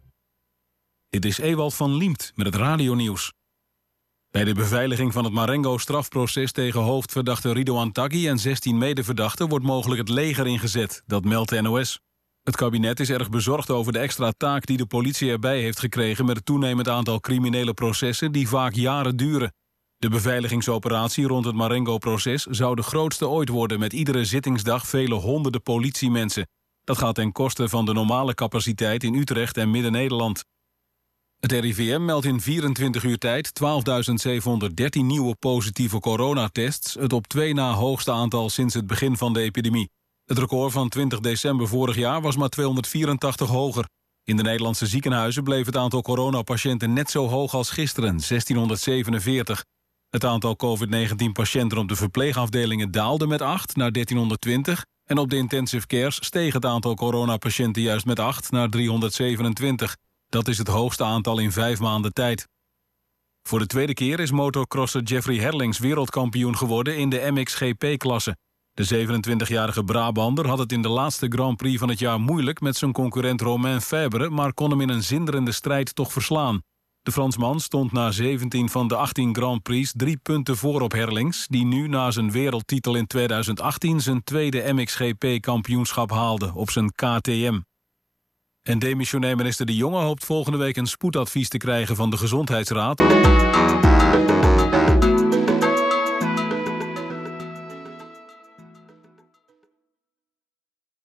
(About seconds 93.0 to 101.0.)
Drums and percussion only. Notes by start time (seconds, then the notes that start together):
93.10 cross-stick, shaker
93.24 kick, high agogo, low woodblock, shaker
93.39 shaker
93.54 high agogo
93.69 shaker
93.83 kick, shaker
93.99 high agogo, shaker
94.14 cross-stick
94.28 cross-stick, shaker
94.43 kick, cross-stick, low woodblock, shaker
94.59 high agogo, shaker
94.88 kick, cross-stick, shaker
95.02 high agogo, shaker
95.18 shaker
95.32 shaker
95.48 cross-stick, shaker
95.61 high agogo, low woodblock, shaker
95.77 shaker
95.91 high agogo
96.06 shaker
96.21 shaker
96.37 high agogo, shaker
96.51 cross-stick
96.66 cross-stick, shaker
96.80 cross-stick, low woodblock, shaker
96.96 high agogo, shaker
97.25 cross-stick, shaker
97.40 high agogo, shaker
97.55 shaker
97.70 shaker
97.86 cross-stick, shaker
97.99 high agogo, low woodblock, shaker
98.15 shaker
98.29 high agogo, shaker
98.44 shaker
98.59 shaker
98.75 high agogo, shaker
98.89 cross-stick, shaker
99.04 cross-stick, shaker
99.18 cross-stick, low woodblock, shaker
99.34 high agogo, shaker
99.48 shaker
99.63 cross-stick, shaker